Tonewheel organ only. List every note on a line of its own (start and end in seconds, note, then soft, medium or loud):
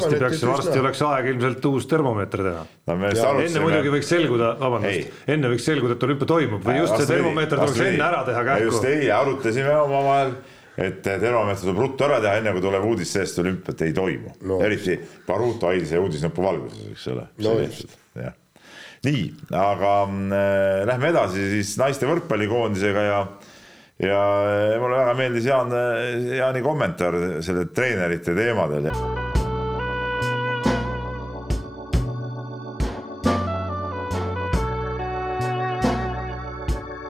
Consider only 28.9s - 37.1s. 28.90 29.31 B3 medium
28.90 29.31 D4 medium
28.90 29.31 F#4 medium
28.90 29.32 G4 medium
29.32 34.47 A3 medium
29.32 34.47 C#4 medium
29.32 34.48 D4 medium
29.32 34.48 F#4 medium
34.52 37.09 D4 medium
34.52 37.09 F#4 medium
34.52 37.09 A4 medium
34.52 37.09 C#5 medium